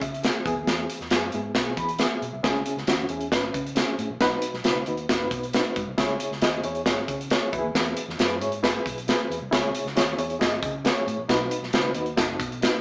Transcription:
Already playing: C#4 E4
0.01 C#3 E5, kick, closed hi-hat
0.14 closed hi-hat
0.23 G#4, snare, closed hi-hat
0.45 E2 E3 B3 E4 G#4, kick, closed hi-hat
0.56 D#2
0.67 E2, snare, closed hi-hat
0.90 closed hi-hat
1.00 E2, snare
1.10 F#2 B3 E4 G#4, snare, closed hi-hat
1.32 G#2 B3 E4 G#4, closed hi-hat
1.55 B3 E4 F#4, kick, snare, closed hi-hat
1.61 G#4
1.77 E3 B5, kick, closed hi-hat
1.89 closed hi-hat
1.99 B3 E4 G#4 E5, snare, closed hi-hat
2.22 B2, closed hi-hat
2.33 C2
2.43 C#2 C#3 C#4 E4 G#4, kick, snare, closed hi-hat
2.66 closed hi-hat
2.77 C#2, snare
2.87 D#2 C#4 E4 F#4, snare, closed hi-hat
3.09 E2 C#4 E4 G#4, closed hi-hat
3.21 closed hi-hat
3.32 G#1 C#4 E4 B4, kick, snare, closed hi-hat
3.54 C#3, kick, closed hi-hat
3.67 closed hi-hat
3.75 C#4 D#4 G#4, snare, closed hi-hat
3.82 E4
3.98 A2, closed hi-hat
4.10 A#1
4.20 B1 B2 D#4 F#4 B4, kick, snare, closed hi-hat
4.42 closed hi-hat
4.54 B1, snare
4.64 C#2 D#4 F#4 B4, snare, closed hi-hat
4.86 D#2 D#4 F#4 B4, closed hi-hat
4.97 closed hi-hat
5.09 F#1 D#4 F#4 A#4, kick, snare, closed hi-hat
5.16 B4
5.31 B2, kick, closed hi-hat
5.43 closed hi-hat
5.53 D4 F#4 B4, snare, closed hi-hat
5.59 D#4
5.76 G#2, kick, closed hi-hat
5.87 C2
5.98 C#2 C#3 E4 G#4 C#5, kick, snare, closed hi-hat
6.20 closed hi-hat
6.31 C#2, snare
6.42 D#2 E4 G#4 D#5, snare, closed hi-hat
6.63 E2 E4 G#4 C#5, closed hi-hat
6.75 closed hi-hat
6.86 G#1 D#4 G#4 C#5, kick, snare, closed hi-hat
6.91 E4
7.08 C#3, kick, closed hi-hat
7.21 closed hi-hat
7.30 E4 G#4 C#5, snare, closed hi-hat
7.53 E2 E3 E4 F#4 B4, kick, closed hi-hat
7.59 G#4
7.63 D#2
7.75 E2, snare, closed hi-hat
7.97 closed hi-hat
8.08 E2, snare
8.19 F#2 E4 G#4 B4, snare, closed hi-hat
8.41 G#2 E4 G#4 C#5, closed hi-hat
8.52 closed hi-hat
8.63 E4 G#4 B4, kick, snare, closed hi-hat
8.85 B1, kick, closed hi-hat
8.98 closed hi-hat
9.07 E4 G#4 B4, snare, closed hi-hat
9.30 E2, closed hi-hat
9.41 C2
9.51 C#2 C#3 E4 G#4 C#5, kick, snare, closed hi-hat
9.75 closed hi-hat
9.85 C#2, snare
9.95 D#2 E4 G#4 C#5, snare, closed hi-hat
10.17 E2 E4 G#4 C#5, closed hi-hat
10.30 closed hi-hat
10.39 G#1 E4 G#4 D#5, kick, snare, closed hi-hat
10.62 C#3, kick, closed hi-hat
10.84 E4 G#4 B4, snare, closed hi-hat
10.90 C#5
11.07 A2, closed hi-hat
11.18 A#1
11.29 B1 B2 D#4 F#4 B4, kick, snare, closed hi-hat
11.51 closed hi-hat
11.62 B1, snare
11.73 C#2 D#4 F#4 B4, snare, closed hi-hat
11.94 D#2 D#4 F#4 B4, closed hi-hat
12.06 closed hi-hat
12.17 F#1 D#4 F#4 A4, kick, snare, closed hi-hat
12.40 B2, kick, closed hi-hat
12.52 closed hi-hat
12.61 D#4 F#4 B4, snare, closed hi-hat

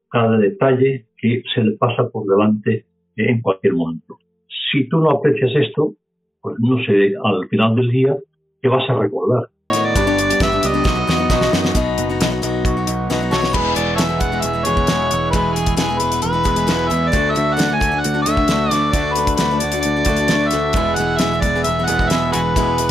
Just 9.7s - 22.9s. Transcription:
Already playing: A2 D#3 B4 C#5 D#5 F#5 D#6
9.73 D#3 B3 D#4 F#4, snare, closed hi-hat
9.85 D5
9.96 G1 G2 D3 G3 B3 D4 G4 D5 G5 D6, kick, closed hi-hat
10.07 G2 D3 G3 B3 D4 G4
10.19 G3 B3 D4 G4, closed hi-hat
10.30 G3 B3 D4 G4, closed hi-hat
10.40 G1 G3 B3 D4 G4 E5, kick, snare, closed hi-hat
10.52 G3 B3 D4 G4
10.62 C#2 G3 B3 D4 G4, closed hi-hat
10.67 D#5
10.74 G3 B3 D4 G4
10.83 B1 B2 F#3 B3 D#4 F#4 B4 D#5 F#5 D#6, kick, snare
10.95 B3 D#4 F#4
11.07 E2 F#3 B3 D#4 F#4, snare
11.18 B3 D#4 F#4
11.30 B1 B2 F#3 B3 D#4 F#4, kick, snare
11.41 snare
11.53 F#2 F#3 B3 D#4 F#4, snare
11.65 snare
11.75 B1 B2 F#3 B3 D#4 F#4, kick, closed hi-hat
11.98 F#1 B3, closed hi-hat
12.09 B3 D#4 F#4
12.21 B1 B2 F#3 B3 D#4 F#4, snare, closed hi-hat
12.30 B3 D#4 F#4
12.42 B1 F#3 B3 D#4 F#4, closed hi-hat
12.65 B1 F#4, kick, closed hi-hat
12.77 B3 D#4 F#4
12.87 B1 D#4, closed hi-hat
13.10 B1 B2 F#3 B3 D#4 F#4, snare
13.21 B3 D#4 F#4
13.31 B1 F#3 B3 D#4 F#4 A4 C#5, snare
13.41 B3 D#4 F#4, snare
13.53 E1 E2 B2 E3 G#3 B3 G#4 B4 G#5 E6, kick, crash
13.57 E5
13.75 E1 E3 G#3 B3 G#4 D5, closed hi-hat
13.96 E2 B2 E3 G#3 B3 A4 C#5 E5, snare, closed hi-hat
14.00 E1 G#4
14.09 E3 G#3 B3 G#4
14.20 E1 E3 G#3 B3 G#4 F#5, kick, closed hi-hat
14.32 E3 G#3 B3 G#4
14.42 E1 E3 G#3 B3 G#4 E5, closed hi-hat
14.53 E3 G#3 B3 G#4
14.65 E1 B2 E3 G#3 B3 G#4 C#5, closed hi-hat
14.69 E2
14.77 E3 G#3 B3 G#4, kick
14.87 E1 E2 B2 E3 G#3 B3 G#4, snare, closed hi-hat
15.11 E1 E3 G#3 B3 G#4, closed hi-hat
15.31 E1 E2 B2 E3 G#3 B3 G#4 B4, kick, closed hi-hat
15.53 E3 G#3 B3 G#4, closed hi-hat
15.58 G#4
15.66 kick, closed hi-hat
15.76 E1 E2 B2 E3 G#3 B3 G#4, snare, closed hi-hat
15.88 E3 G#3 B3 G#4
15.99 E1 E3 G#3 B3 G#4 B4, closed hi-hat
16.12 E3 G#3 B3 G#4, closed hi-hat
16.22 E1 B4, closed hi-hat
16.33 E3 G#3 B3 G#4
16.43 E1 E3 G#3 B3 G#4, kick, closed hi-hat
16.48 E2 B2
16.56 E3 G#3 B3 G#4, closed hi-hat
16.67 E1 E2 B2 E3 G#3 B3 G#4, snare, closed hi-hat
16.88 E2 E3 G#3 B3 G#4 E5, closed hi-hat
17.09 D3 D5
17.13 D2 A3 D4 F#4 A4 D5 F#5 D6, kick, closed hi-hat
17.31 D3 E5
17.36 D2 A3 D4 F#4, closed hi-hat
17.54 D3 A3 F#5
17.58 D2 D4 F#4, snare, closed hi-hat
17.68 A3 D4 F#4
17.75 G#5
17.80 D2 D3 A3 D4 F#4, kick, closed hi-hat
17.91 A3 D4 F#4
18.00 F#5
18.04 D2, closed hi-hat
18.14 A3 D4 F#4
18.22 E5
18.26 D2 D3 A3 D4 F#4, closed hi-hat
18.37 A3 D4 F#4, kick
18.48 D2 D3 A3 D4 F#4, snare, closed hi-hat
18.71 D2 D3 A3 D4 F#4 D5, snare, closed hi-hat
18.92 D2 D3 A3 D4 F#4 D5, kick, closed hi-hat
19.13 D3 B4, closed hi-hat
19.18 A3 D4 F#4
19.27 kick, closed hi-hat
19.36 D3 B4, snare, closed hi-hat
19.40 D2 A3 D4 F#4
19.51 A3 D4 F#4
19.59 D3 A3 D4 D5, closed hi-hat
19.63 D2 F#4
19.72 A3 D4 F#4, closed hi-hat
19.81 D5, closed hi-hat
19.85 D2
19.96 A3 D4 F#4
20.05 D2 D3 A3, kick, closed hi-hat
20.09 D4 F#4
20.16 D4 F#4, closed hi-hat
20.21 A3
20.28 D2 D3 A3 D4 F#4, snare, closed hi-hat
20.48 E5, closed hi-hat
20.52 D2 D3 A3 D4 F#4, snare
20.73 E1 E2 B2 E3 G#3 B3 G#4 B4 E5 G#5 E6, kick, closed hi-hat
20.95 E1 E3 G#3 F#5, closed hi-hat
21.00 B3 G#4
21.18 E1 E2 B2 E3 G#3 B3 G#4 E5, snare, closed hi-hat
21.33 G#3 B3 G#4
21.41 E1 E3 D5, kick, closed hi-hat
21.45 G#3 B3 G#4
21.55 E3 G#3 B3 G#4
21.64 E1 E3 G#3 E5, closed hi-hat
21.68 B3 G#4
21.79 E3 G#3 B3 G#4
21.85 E3 G#3 F#5, closed hi-hat
21.90 E1 E2 B2 B3 G#4
21.99 E3 G#3 B3 G#4, kick
22.10 E1 E2 B2 E3 G#3 B3 G#4 E5, snare, closed hi-hat
22.32 E1 E3 G#3 B3 F#4 G#4 B4, closed hi-hat
22.56 E1 E2 B2 E3 G#3 B3 G#4 D6, kick, closed hi-hat
22.78 E3 G#3 B3 G#4, closed hi-hat

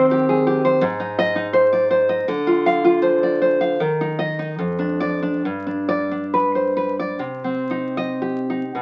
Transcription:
Already playing: D#3 C4
0.11 G4
0.29 G#4
0.47 G4
0.65 C5
0.81 G#2
1.00 D#4
1.19 D#5
1.36 D#4
1.53 C5
1.73 D5
1.91 C5
2.09 D#5
2.28 D3
2.47 F4
2.66 F5
2.84 F4
3.02 C5
3.23 D5
3.42 C5
3.61 F5
3.80 D#3
4.01 D#4
4.19 D#5
4.39 D#4
4.58 F2
4.79 D4
5.00 D5
5.23 D4
5.45 G2
5.67 D4
5.89 D5
6.11 D4
6.34 B4
6.55 C5
6.77 B4
6.99 D5
7.19 C3
7.44 C4
7.71 D#4
7.97 D#5
8.22 G4
8.50 D#4
8.75 B2

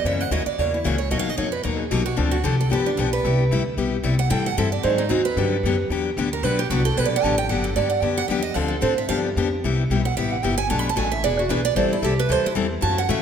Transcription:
0.04 F#2 C#3 E3 A#3 C#4 F#4 E5
0.21 F#5
0.31 D#2 C#3 E3 A#3 C#4 F#4 D#5
0.46 D5, muted upright bass stroke
0.58 E2 C#3 E3 A#3 C#4 F#4 C#5
0.74 E4
0.84 C#2 C#3 E3 A#3 C#4 F#4 G#4
0.98 C#5
1.10 D#2 B2 F#3 A#3 D#4 F#4 D#5
1.19 F5
1.27 D#5, muted upright bass stroke
1.37 F2 B2 F#3 A#3 D#4 F#4 C#5
1.52 B4
1.63 D#2 B2 F#3 A#3 D#4 F#4 A#4
1.79 G#4
1.91 B1 B2 F#3 A#3 D#4 F#4 G4
2.06 F#4
2.16 D2 D3 F3 C4 D4 F4 A4
2.31 F#4
2.43 C2 D3 F3 C4 D4 G4 A4
2.61 A4
2.70 G1 D3 F3 B3 D4 G4 B4
2.86 D4
2.97 B1 D3 F3 B3 D4 F4 G4
3.13 B4
3.24 C2 C3 G3 B3 E4 G4
3.51 D2 C3 G3 B3 E4 G4
3.77 B1 C3 G3 B3 E4 G4
4.03 C2 C3 G3 B3 E4 G4
4.19 F#5
4.30 A2 E3 G3 C4 E4 A4 G5
4.46 F#5
4.57 G2 E3 G3 C4 E4 A4 E5
4.72 D5
4.83 G#2 D#3 F#3 C4 D#4 G#4 C5
4.98 D#4
5.09 D#2 D#3 F#3 C4 D#4 F#4 G#4
5.25 B4
5.36 G2 D3 F#3 B3 D4 G4
5.63 F#2 D3 F#3 B3 D4 G4
5.89 E2 D3 F#3 B3 D4 G4
6.17 D2 D3 F#3 B3 D4 G4
6.33 A#4
6.43 B1 D3 F#3 B3 D4 G4 B4
6.59 G4
6.70 C2 D3 F#3 B3 D4 F#4 G4
6.85 A4
6.97 B1 D3 F#3 B3 D4 G4 B4
7.05 D5
7.16 F#5
7.23 A1 D3 F#3 B3 D4 G4 A5
7.38 G5
7.49 G1 D3 F#3 B3 D4 G4 F#5
7.64 A4
7.76 G2 D3 F#3 B3 D4 G4 D5
7.90 F#5
8.01 F#2 D3 F#3 B3 D4 G4 G5
8.18 F#5
8.28 E2 D3 F#3 B3 D4 G4 E5
8.42 D#5
8.54 D2 D3 F3 C4 D4 A4 F5
8.68 A4
8.81 A2 D3 F3 C4 D4 A4 C5
8.98 E5
9.09 G2 D3 F3 B3 D4 G4 F5
9.36 F2 D3 F3 B3 D4 G4
9.64 C2 C3 G3 B3 E4 G4
9.90 B1 C3 G3 B3 E4 G4
10.05 F#5
10.17 A1 C3 G3 B3 E4 G4 E5
10.31 F#5
10.43 G1 C3 G3 B3 E4 G4 G5
10.58 G#5
10.70 B1 B2 F#3 A3 D4 F#4 A5
10.79 B5
10.89 A5
10.96 A1 B2 F#3 A3 D4 F#4 G#5
11.12 E5
11.23 E1 E3 B3 D4 G#4 D5
11.39 F#4
11.49 B1 E3 B3 D4 G#4 B4
11.65 D5
11.76 A1 E3 G3 C4 E4 A4 C5
11.92 E4, muted upright bass stroke
12.02 C2 E3 G3 C4 E4 G4 A4
12.19 B4
12.29 D2 E3 G3 C4 E4 A4 C5
12.45 E4, muted upright bass stroke
12.55 E2 E3 G3 C4 E4 A4
12.81 F#2 C#3 E3 A3 C#4 F#4 A5
12.98 F#5
13.09 A2 C#3 E3 A3 C#4 F#4 E5

